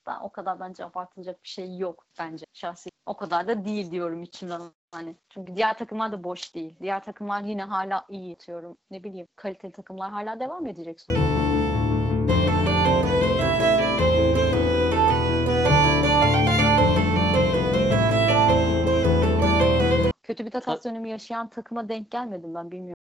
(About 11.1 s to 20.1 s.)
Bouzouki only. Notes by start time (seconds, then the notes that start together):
12.29 C4
12.48 A3
12.67 D4
12.86 C4
13.03 B3
13.23 C4
13.41 E4
13.60 E4
13.99 C4
14.35 C4
14.53 B3
14.91 A3
15.08 B3
15.46 B3
15.65 D4
15.84 E4
16.03 D4
16.22 F4
16.47 F4
16.59 D4
16.78 C4
16.96 A3
17.34 C4
17.54 B3
17.73 C4
17.92 E4
18.11 E4
18.30 D4
18.49 C4
18.87 C4
19.04 B3
19.23 A3
19.42 D4
19.61 C4
19.80 B3
20.03 B3